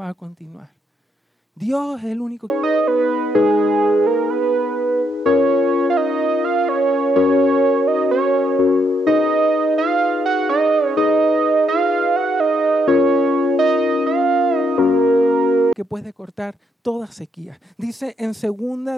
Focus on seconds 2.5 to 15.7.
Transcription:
Already playing: synth keys D#4 G#4 B4, analog synth lead C#5
2.64 analog synth lead D#5
2.87 analog synth lead B4
3.35 synth keys D#4 G#4 B4, analog synth lead G#4
4.06 analog synth lead A#4
4.30 analog synth lead B4
5.26 synth keys C#4 F4 A#4, analog synth lead C#5
5.90 analog synth lead F5
5.97 analog synth lead D#5
6.44 analog synth lead F5
6.68 analog synth lead C#5
7.16 synth keys C#4 F#4 A#4, analog synth lead C#5
7.87 analog synth lead D#5
8.11 analog synth lead C#5
8.59 synth keys C#4 F#4 A#4
9.06 synth keys D#4 G#4 B4, analog synth lead D#5
9.78 analog synth lead F5
10.26 analog synth lead F#5
10.49 analog synth lead D#5
10.97 synth keys D#4 G#4 B4, analog synth lead D#5
11.68 analog synth lead F5
12.16 analog synth lead F#5
12.40 analog synth lead D#5
12.87 synth keys C#4 F4 A#4, analog synth lead C#5
13.59 analog synth lead D#5
14.06 analog synth lead F5
14.56 analog synth lead D#5
14.78 synth keys C#4 F#4 A#4, analog synth lead A#4

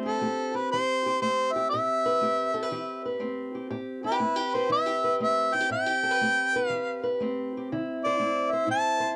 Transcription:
Already playing: steel-string acoustic guitar A2 A3 C4 C5
0.06 steel-string acoustic guitar G4, harmonica A4
0.21 steel-string acoustic guitar A3 G4
0.54 steel-string acoustic guitar G4, harmonica B4
0.72 steel-string acoustic guitar E3 G4, harmonica C5
1.06 steel-string acoustic guitar G4
1.22 steel-string acoustic guitar A3 C4, harmonica C5
1.52 steel-string acoustic guitar G4, harmonica E5
1.70 steel-string acoustic guitar A2, harmonica E5
1.74 steel-string acoustic guitar G4
2.06 steel-string acoustic guitar B4
2.21 steel-string acoustic guitar A3 G4
2.54 steel-string acoustic guitar A4
2.63 steel-string acoustic guitar B4
2.71 steel-string acoustic guitar E3 G4
3.05 steel-string acoustic guitar B4
3.20 steel-string acoustic guitar A3 C4
3.55 steel-string acoustic guitar G4
3.70 steel-string acoustic guitar A2 G4
4.04 steel-string acoustic guitar E4, harmonica B4
4.12 steel-string acoustic guitar G4
4.20 steel-string acoustic guitar A3 E4
4.36 steel-string acoustic guitar G4
4.54 steel-string acoustic guitar B4, harmonica C5
4.69 steel-string acoustic guitar E3 E4, harmonica E5
4.86 steel-string acoustic guitar G4
5.04 steel-string acoustic guitar B4
5.20 steel-string acoustic guitar A3 C4, harmonica E5
5.54 steel-string acoustic guitar E4, harmonica G5
5.60 steel-string acoustic guitar G4
5.69 steel-string acoustic guitar A2 E4, harmonica G5
5.86 steel-string acoustic guitar G4
6.03 steel-string acoustic guitar A4
6.11 steel-string acoustic guitar B4
6.21 steel-string acoustic guitar A3 G4
6.56 steel-string acoustic guitar B4
6.68 steel-string acoustic guitar E3 G4, harmonica F5
7.03 steel-string acoustic guitar B4
7.20 steel-string acoustic guitar A3 C4
7.57 steel-string acoustic guitar G4
7.72 steel-string acoustic guitar D3 E4
8.04 steel-string acoustic guitar C5, harmonica D5
8.19 steel-string acoustic guitar A3 E4
8.52 steel-string acoustic guitar C5, harmonica E5
8.66 steel-string acoustic guitar A2 E4
8.71 harmonica A5
9.00 steel-string acoustic guitar C5

